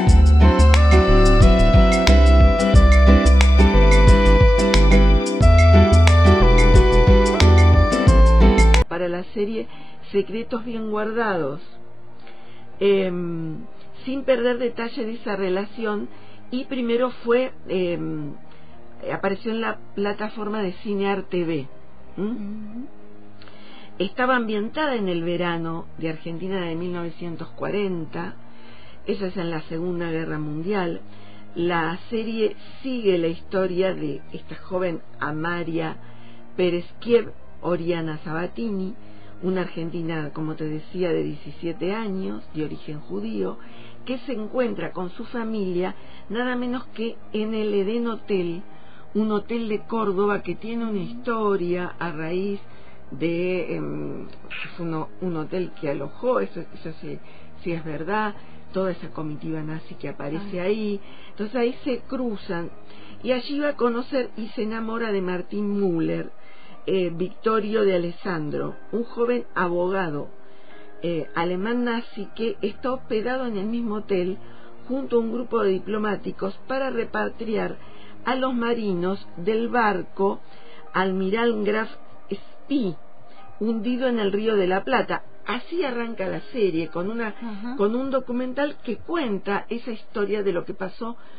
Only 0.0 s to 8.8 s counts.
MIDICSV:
0, 0, Header, 1, 6, 480
1, 0, Start_track
1, 0, Key_signature, 1, "minor"
1, 0, Tempo, 666667
1, 55, Time_signature, 4, 2, 24, 8
1, 6352, End_track
2, 0, Start_track
2, 0, Title_t, "String section"
2, 0, Program_c, 0, 48
2, 52, Note_on_c, 0, 60, 74
2, 53, Note_on_c, 0, 88, 81
2, 54, Note_on_c, 0, 78, 68
2, 1717, Note_off_c, 0, 60, 0
2, 1717, Note_off_c, 0, 88, 0
2, 1718, Note_off_c, 0, 78, 0
2, 1725, Note_on_c, 0, 76, 70
2, 1725, Note_on_c, 0, 86, 83
2, 1728, Note_on_c, 0, 71, 79
2, 3868, Note_off_c, 0, 76, 0
2, 3868, Note_off_c, 0, 86, 0
2, 3870, Note_off_c, 0, 71, 0
2, 3890, Note_on_c, 0, 69, 77
2, 3890, Note_on_c, 0, 86, 83
2, 3894, Note_on_c, 0, 78, 66
2, 5794, Note_off_c, 0, 69, 0
2, 5794, Note_off_c, 0, 86, 0
2, 5795, Note_off_c, 0, 78, 0
2, 5806, Note_on_c, 0, 81, 84
2, 5809, Note_on_c, 0, 79, 67
2, 5810, Note_on_c, 0, 69, 76
2, 6352, Note_off_c, 0, 69, 0
2, 6352, Note_off_c, 0, 79, 0
2, 6352, Note_off_c, 0, 81, 0
2, 6352, End_track
3, 0, Start_track
3, 0, Title_t, "Soprano saxophone"
3, 0, Program_c, 1, 64
3, 315, Note_on_c, 1, 72, 83
3, 554, Note_on_c, 1, 74, 94
3, 565, Note_off_c, 1, 72, 0
3, 1027, Note_on_c, 1, 76, 104
3, 1038, Note_off_c, 1, 74, 0
3, 1501, Note_off_c, 1, 76, 0
3, 1506, Note_on_c, 1, 76, 97
3, 1952, Note_off_c, 1, 76, 0
3, 1981, Note_on_c, 1, 74, 90
3, 2429, Note_off_c, 1, 74, 0
3, 2693, Note_on_c, 1, 71, 110
3, 3625, Note_off_c, 1, 71, 0
3, 3905, Note_on_c, 1, 76, 111
3, 4344, Note_off_c, 1, 76, 0
3, 4344, Note_on_c, 1, 76, 69
3, 4379, Note_on_c, 1, 74, 98
3, 4390, Note_off_c, 1, 76, 0
3, 4624, Note_on_c, 1, 71, 89
3, 4635, Note_off_c, 1, 74, 0
3, 5292, Note_on_c, 1, 76, 66
3, 5303, Note_off_c, 1, 71, 0
3, 5332, Note_on_c, 1, 74, 88
3, 5342, Note_off_c, 1, 76, 0
3, 5569, Note_off_c, 1, 74, 0
3, 5573, Note_on_c, 1, 74, 91
3, 5797, Note_off_c, 1, 74, 0
3, 5815, Note_on_c, 1, 72, 95
3, 6058, Note_on_c, 1, 69, 84
3, 6069, Note_off_c, 1, 72, 0
3, 6303, Note_on_c, 1, 71, 87
3, 6314, Note_off_c, 1, 69, 0
3, 6352, Note_off_c, 1, 71, 0
3, 6352, End_track
4, 0, Start_track
4, 0, Title_t, "Nylon-string guitar"
4, 0, Program_c, 2, 24
4, 0, Note_on_c, 2, 54, 73
4, 0, Note_on_c, 2, 60, 69
4, 0, Note_on_c, 2, 62, 73
4, 0, Note_on_c, 2, 64, 71
4, 0, Note_on_c, 2, 69, 83
4, 133, Note_off_c, 2, 54, 0
4, 135, Note_off_c, 2, 60, 0
4, 137, Note_off_c, 2, 62, 0
4, 139, Note_off_c, 2, 64, 0
4, 139, Note_off_c, 2, 69, 0
4, 288, Note_on_c, 2, 54, 79
4, 294, Note_on_c, 2, 60, 74
4, 297, Note_on_c, 2, 62, 77
4, 301, Note_on_c, 2, 64, 77
4, 301, Note_on_c, 2, 69, 87
4, 420, Note_off_c, 2, 54, 0
4, 423, Note_off_c, 2, 60, 0
4, 425, Note_off_c, 2, 62, 0
4, 426, Note_off_c, 2, 69, 0
4, 427, Note_off_c, 2, 64, 0
4, 657, Note_on_c, 2, 54, 84
4, 661, Note_on_c, 2, 60, 79
4, 661, Note_on_c, 2, 62, 77
4, 665, Note_on_c, 2, 64, 74
4, 668, Note_on_c, 2, 66, 95
4, 986, Note_off_c, 2, 54, 0
4, 987, Note_off_c, 2, 60, 0
4, 988, Note_off_c, 2, 62, 0
4, 989, Note_off_c, 2, 64, 0
4, 991, Note_off_c, 2, 66, 0
4, 1010, Note_on_c, 2, 54, 84
4, 1015, Note_on_c, 2, 60, 74
4, 1018, Note_on_c, 2, 62, 77
4, 1021, Note_on_c, 2, 64, 78
4, 1026, Note_on_c, 2, 71, 92
4, 1211, Note_off_c, 2, 54, 0
4, 1213, Note_off_c, 2, 60, 0
4, 1215, Note_off_c, 2, 62, 0
4, 1216, Note_off_c, 2, 64, 0
4, 1219, Note_off_c, 2, 71, 0
4, 1248, Note_on_c, 2, 54, 82
4, 1252, Note_on_c, 2, 60, 69
4, 1257, Note_on_c, 2, 62, 70
4, 1262, Note_on_c, 2, 64, 72
4, 1262, Note_on_c, 2, 71, 83
4, 1464, Note_off_c, 2, 54, 0
4, 1466, Note_off_c, 2, 60, 0
4, 1469, Note_off_c, 2, 62, 0
4, 1470, Note_off_c, 2, 64, 0
4, 1471, Note_off_c, 2, 71, 0
4, 1491, Note_on_c, 2, 55, 81
4, 1494, Note_on_c, 2, 60, 72
4, 1498, Note_on_c, 2, 62, 69
4, 1502, Note_on_c, 2, 71, 89
4, 1503, Note_on_c, 2, 64, 75
4, 1829, Note_off_c, 2, 55, 0
4, 1831, Note_off_c, 2, 60, 0
4, 1832, Note_off_c, 2, 62, 0
4, 1834, Note_off_c, 2, 64, 0
4, 1835, Note_off_c, 2, 71, 0
4, 1860, Note_on_c, 2, 55, 76
4, 1863, Note_on_c, 2, 60, 65
4, 1869, Note_on_c, 2, 62, 72
4, 1870, Note_on_c, 2, 71, 85
4, 1871, Note_on_c, 2, 64, 67
4, 2054, Note_off_c, 2, 55, 0
4, 2056, Note_off_c, 2, 60, 0
4, 2058, Note_off_c, 2, 62, 0
4, 2059, Note_off_c, 2, 64, 0
4, 2060, Note_off_c, 2, 71, 0
4, 2207, Note_on_c, 2, 55, 82
4, 2212, Note_on_c, 2, 60, 76
4, 2216, Note_on_c, 2, 62, 71
4, 2218, Note_on_c, 2, 71, 90
4, 2220, Note_on_c, 2, 64, 76
4, 2339, Note_off_c, 2, 55, 0
4, 2342, Note_off_c, 2, 60, 0
4, 2344, Note_off_c, 2, 62, 0
4, 2345, Note_off_c, 2, 64, 0
4, 2345, Note_off_c, 2, 71, 0
4, 2580, Note_on_c, 2, 55, 82
4, 2581, Note_on_c, 2, 60, 82
4, 2583, Note_on_c, 2, 62, 77
4, 2588, Note_on_c, 2, 64, 74
4, 2591, Note_on_c, 2, 69, 91
4, 2907, Note_off_c, 2, 55, 0
4, 2907, Note_off_c, 2, 60, 0
4, 2909, Note_off_c, 2, 62, 0
4, 2911, Note_off_c, 2, 64, 0
4, 2913, Note_off_c, 2, 69, 0
4, 2932, Note_on_c, 2, 55, 87
4, 2936, Note_on_c, 2, 60, 76
4, 2941, Note_on_c, 2, 62, 78
4, 2943, Note_on_c, 2, 64, 78
4, 2946, Note_on_c, 2, 72, 94
4, 3132, Note_off_c, 2, 55, 0
4, 3134, Note_off_c, 2, 60, 0
4, 3135, Note_off_c, 2, 62, 0
4, 3137, Note_off_c, 2, 64, 0
4, 3139, Note_off_c, 2, 72, 0
4, 3296, Note_on_c, 2, 55, 74
4, 3296, Note_on_c, 2, 60, 69
4, 3300, Note_on_c, 2, 62, 67
4, 3302, Note_on_c, 2, 64, 67
4, 3306, Note_on_c, 2, 72, 84
4, 3508, Note_off_c, 2, 55, 0
4, 3509, Note_off_c, 2, 60, 0
4, 3510, Note_off_c, 2, 64, 0
4, 3511, Note_off_c, 2, 62, 0
4, 3513, Note_off_c, 2, 72, 0
4, 3530, Note_on_c, 2, 55, 78
4, 3533, Note_on_c, 2, 60, 67
4, 3538, Note_on_c, 2, 62, 66
4, 3543, Note_on_c, 2, 71, 76
4, 3545, Note_on_c, 2, 64, 66
4, 3876, Note_off_c, 2, 55, 0
4, 3877, Note_off_c, 2, 60, 0
4, 3880, Note_off_c, 2, 62, 0
4, 3881, Note_off_c, 2, 64, 0
4, 3882, Note_off_c, 2, 71, 0
4, 4125, Note_on_c, 2, 55, 81
4, 4131, Note_on_c, 2, 62, 70
4, 4135, Note_on_c, 2, 66, 72
4, 4136, Note_on_c, 2, 64, 69
4, 4140, Note_on_c, 2, 69, 87
4, 4259, Note_off_c, 2, 55, 0
4, 4261, Note_off_c, 2, 62, 0
4, 4263, Note_off_c, 2, 64, 0
4, 4264, Note_off_c, 2, 66, 0
4, 4266, Note_off_c, 2, 69, 0
4, 4495, Note_on_c, 2, 55, 83
4, 4500, Note_on_c, 2, 62, 74
4, 4505, Note_on_c, 2, 66, 82
4, 4506, Note_on_c, 2, 64, 74
4, 4510, Note_on_c, 2, 69, 93
4, 4825, Note_off_c, 2, 55, 0
4, 4827, Note_off_c, 2, 62, 0
4, 4829, Note_off_c, 2, 64, 0
4, 4830, Note_off_c, 2, 66, 0
4, 4832, Note_off_c, 2, 69, 0
4, 4851, Note_on_c, 2, 55, 89
4, 4855, Note_on_c, 2, 62, 79
4, 4860, Note_on_c, 2, 66, 78
4, 4862, Note_on_c, 2, 71, 96
4, 4864, Note_on_c, 2, 64, 78
4, 5051, Note_off_c, 2, 55, 0
4, 5053, Note_off_c, 2, 62, 0
4, 5056, Note_off_c, 2, 64, 0
4, 5056, Note_off_c, 2, 71, 0
4, 5057, Note_off_c, 2, 66, 0
4, 5089, Note_on_c, 2, 55, 74
4, 5091, Note_on_c, 2, 62, 69
4, 5095, Note_on_c, 2, 66, 68
4, 5097, Note_on_c, 2, 64, 68
4, 5098, Note_on_c, 2, 71, 82
4, 5305, Note_off_c, 2, 55, 0
4, 5305, Note_off_c, 2, 62, 0
4, 5308, Note_off_c, 2, 64, 0
4, 5308, Note_off_c, 2, 66, 0
4, 5309, Note_off_c, 2, 71, 0
4, 5324, Note_on_c, 2, 55, 81
4, 5328, Note_on_c, 2, 62, 72
4, 5333, Note_on_c, 2, 66, 73
4, 5335, Note_on_c, 2, 64, 72
4, 5338, Note_on_c, 2, 69, 86
4, 5666, Note_off_c, 2, 55, 0
4, 5667, Note_off_c, 2, 62, 0
4, 5669, Note_off_c, 2, 64, 0
4, 5670, Note_off_c, 2, 66, 0
4, 5673, Note_off_c, 2, 69, 0
4, 5690, Note_on_c, 2, 55, 75
4, 5695, Note_on_c, 2, 59, 73
4, 5699, Note_on_c, 2, 60, 73
4, 5700, Note_on_c, 2, 64, 70
4, 5703, Note_on_c, 2, 69, 83
4, 5889, Note_off_c, 2, 55, 0
4, 5892, Note_off_c, 2, 59, 0
4, 5893, Note_off_c, 2, 64, 0
4, 5894, Note_off_c, 2, 60, 0
4, 5896, Note_off_c, 2, 69, 0
4, 6050, Note_on_c, 2, 55, 86
4, 6054, Note_on_c, 2, 59, 72
4, 6055, Note_on_c, 2, 60, 71
4, 6059, Note_on_c, 2, 69, 90
4, 6060, Note_on_c, 2, 64, 77
4, 6181, Note_off_c, 2, 55, 0
4, 6183, Note_off_c, 2, 59, 0
4, 6184, Note_off_c, 2, 60, 0
4, 6185, Note_off_c, 2, 64, 0
4, 6186, Note_off_c, 2, 69, 0
4, 6352, End_track
5, 0, Start_track
5, 0, Title_t, "Analog synth bass"
5, 0, Program_c, 3, 38
5, 52, Note_on_c, 3, 38, 99
5, 356, Note_off_c, 3, 38, 0
5, 423, Note_on_c, 3, 38, 80
5, 718, Note_off_c, 3, 38, 0
5, 776, Note_on_c, 3, 26, 101
5, 1078, Note_off_c, 3, 26, 0
5, 1139, Note_on_c, 3, 26, 89
5, 1218, Note_off_c, 3, 26, 0
5, 1493, Note_on_c, 3, 36, 94
5, 1796, Note_off_c, 3, 36, 0
5, 1971, Note_on_c, 3, 36, 104
5, 2275, Note_off_c, 3, 36, 0
5, 2341, Note_on_c, 3, 36, 80
5, 2637, Note_off_c, 3, 36, 0
5, 2693, Note_on_c, 3, 31, 95
5, 2996, Note_off_c, 3, 31, 0
5, 3065, Note_on_c, 3, 31, 79
5, 3141, Note_off_c, 3, 31, 0
5, 3414, Note_on_c, 3, 31, 92
5, 3717, Note_off_c, 3, 31, 0
5, 3893, Note_on_c, 3, 40, 99
5, 4196, Note_off_c, 3, 40, 0
5, 4260, Note_on_c, 3, 40, 81
5, 4557, Note_off_c, 3, 40, 0
5, 4610, Note_on_c, 3, 28, 100
5, 4915, Note_off_c, 3, 28, 0
5, 4977, Note_on_c, 3, 28, 85
5, 5057, Note_off_c, 3, 28, 0
5, 5336, Note_on_c, 3, 40, 92
5, 5638, Note_off_c, 3, 40, 0
5, 5811, Note_on_c, 3, 33, 100
5, 6115, Note_off_c, 3, 33, 0
5, 6175, Note_on_c, 3, 33, 78
5, 6352, Note_off_c, 3, 33, 0
5, 6352, End_track
6, 0, Start_track
6, 0, Title_t, "Drums"
6, 52, Note_on_c, 9, 36, 109
6, 62, Note_on_c, 9, 82, 53
6, 124, Note_off_c, 9, 36, 0
6, 134, Note_off_c, 9, 82, 0
6, 187, Note_on_c, 9, 82, 31
6, 259, Note_off_c, 9, 82, 0
6, 427, Note_on_c, 9, 82, 63
6, 499, Note_off_c, 9, 82, 0
6, 532, Note_on_c, 9, 26, 89
6, 539, Note_on_c, 9, 82, 50
6, 604, Note_off_c, 9, 26, 0
6, 611, Note_off_c, 9, 82, 0
6, 657, Note_on_c, 9, 75, 72
6, 664, Note_on_c, 9, 82, 32
6, 729, Note_off_c, 9, 75, 0
6, 736, Note_off_c, 9, 82, 0
6, 903, Note_on_c, 9, 82, 68
6, 975, Note_off_c, 9, 82, 0
6, 1012, Note_on_c, 9, 36, 115
6, 1020, Note_on_c, 9, 82, 51
6, 1084, Note_off_c, 9, 36, 0
6, 1092, Note_off_c, 9, 82, 0
6, 1146, Note_on_c, 9, 82, 32
6, 1218, Note_off_c, 9, 82, 0
6, 1252, Note_on_c, 9, 36, 109
6, 1324, Note_off_c, 9, 36, 0
6, 1381, Note_on_c, 9, 75, 64
6, 1388, Note_on_c, 9, 82, 66
6, 1453, Note_off_c, 9, 75, 0
6, 1460, Note_off_c, 9, 82, 0
6, 1492, Note_on_c, 9, 26, 93
6, 1499, Note_on_c, 9, 82, 54
6, 1564, Note_off_c, 9, 26, 0
6, 1571, Note_off_c, 9, 82, 0
6, 1627, Note_on_c, 9, 82, 31
6, 1699, Note_off_c, 9, 82, 0
6, 1732, Note_on_c, 9, 36, 64
6, 1804, Note_off_c, 9, 36, 0
6, 1870, Note_on_c, 9, 82, 63
6, 1942, Note_off_c, 9, 82, 0
6, 1972, Note_on_c, 9, 36, 112
6, 1981, Note_on_c, 9, 82, 55
6, 2044, Note_off_c, 9, 36, 0
6, 2053, Note_off_c, 9, 82, 0
6, 2101, Note_on_c, 9, 75, 71
6, 2107, Note_on_c, 9, 82, 33
6, 2173, Note_off_c, 9, 75, 0
6, 2179, Note_off_c, 9, 82, 0
6, 2346, Note_on_c, 9, 82, 68
6, 2418, Note_off_c, 9, 82, 0
6, 2454, Note_on_c, 9, 26, 82
6, 2461, Note_on_c, 9, 82, 52
6, 2526, Note_off_c, 9, 26, 0
6, 2533, Note_off_c, 9, 82, 0
6, 2589, Note_on_c, 9, 82, 32
6, 2661, Note_off_c, 9, 82, 0
6, 2818, Note_on_c, 9, 75, 72
6, 2825, Note_on_c, 9, 82, 63
6, 2890, Note_off_c, 9, 75, 0
6, 2897, Note_off_c, 9, 82, 0
6, 2933, Note_on_c, 9, 36, 118
6, 2938, Note_on_c, 9, 82, 56
6, 3005, Note_off_c, 9, 36, 0
6, 3010, Note_off_c, 9, 82, 0
6, 3065, Note_on_c, 9, 82, 30
6, 3137, Note_off_c, 9, 82, 0
6, 3173, Note_on_c, 9, 36, 103
6, 3245, Note_off_c, 9, 36, 0
6, 3304, Note_on_c, 9, 82, 64
6, 3376, Note_off_c, 9, 82, 0
6, 3412, Note_on_c, 9, 26, 87
6, 3419, Note_on_c, 9, 82, 52
6, 3484, Note_off_c, 9, 26, 0
6, 3491, Note_off_c, 9, 82, 0
6, 3539, Note_on_c, 9, 75, 74
6, 3546, Note_on_c, 9, 82, 31
6, 3611, Note_off_c, 9, 75, 0
6, 3618, Note_off_c, 9, 82, 0
6, 3788, Note_on_c, 9, 82, 64
6, 3860, Note_off_c, 9, 82, 0
6, 3893, Note_on_c, 9, 36, 108
6, 3903, Note_on_c, 9, 82, 54
6, 3965, Note_off_c, 9, 36, 0
6, 3975, Note_off_c, 9, 82, 0
6, 4021, Note_on_c, 9, 75, 75
6, 4028, Note_on_c, 9, 82, 33
6, 4093, Note_off_c, 9, 75, 0
6, 4100, Note_off_c, 9, 82, 0
6, 4269, Note_on_c, 9, 82, 60
6, 4341, Note_off_c, 9, 82, 0
6, 4373, Note_on_c, 9, 26, 84
6, 4380, Note_on_c, 9, 82, 53
6, 4445, Note_off_c, 9, 26, 0
6, 4452, Note_off_c, 9, 82, 0
6, 4509, Note_on_c, 9, 82, 30
6, 4581, Note_off_c, 9, 82, 0
6, 4739, Note_on_c, 9, 75, 72
6, 4745, Note_on_c, 9, 82, 62
6, 4811, Note_off_c, 9, 75, 0
6, 4817, Note_off_c, 9, 82, 0
6, 4853, Note_on_c, 9, 36, 112
6, 4861, Note_on_c, 9, 82, 52
6, 4925, Note_off_c, 9, 36, 0
6, 4933, Note_off_c, 9, 82, 0
6, 4986, Note_on_c, 9, 82, 32
6, 5058, Note_off_c, 9, 82, 0
6, 5093, Note_on_c, 9, 36, 100
6, 5165, Note_off_c, 9, 36, 0
6, 5225, Note_on_c, 9, 82, 64
6, 5297, Note_off_c, 9, 82, 0
6, 5330, Note_on_c, 9, 26, 82
6, 5337, Note_on_c, 9, 82, 50
6, 5402, Note_off_c, 9, 26, 0
6, 5409, Note_off_c, 9, 82, 0
6, 5456, Note_on_c, 9, 75, 69
6, 5463, Note_on_c, 9, 82, 30
6, 5528, Note_off_c, 9, 75, 0
6, 5535, Note_off_c, 9, 82, 0
6, 5571, Note_on_c, 9, 36, 59
6, 5643, Note_off_c, 9, 36, 0
6, 5703, Note_on_c, 9, 82, 60
6, 5775, Note_off_c, 9, 82, 0
6, 5810, Note_on_c, 9, 36, 116
6, 5817, Note_on_c, 9, 82, 51
6, 5882, Note_off_c, 9, 36, 0
6, 5889, Note_off_c, 9, 82, 0
6, 5947, Note_on_c, 9, 82, 31
6, 6019, Note_off_c, 9, 82, 0
6, 6178, Note_on_c, 9, 75, 76
6, 6185, Note_on_c, 9, 82, 59
6, 6250, Note_off_c, 9, 75, 0
6, 6257, Note_off_c, 9, 82, 0
6, 6295, Note_on_c, 9, 26, 87
6, 6301, Note_on_c, 9, 82, 47
6, 6352, Note_off_c, 9, 26, 0
6, 6352, Note_off_c, 9, 82, 0
6, 6352, End_track
0, 0, End_of_file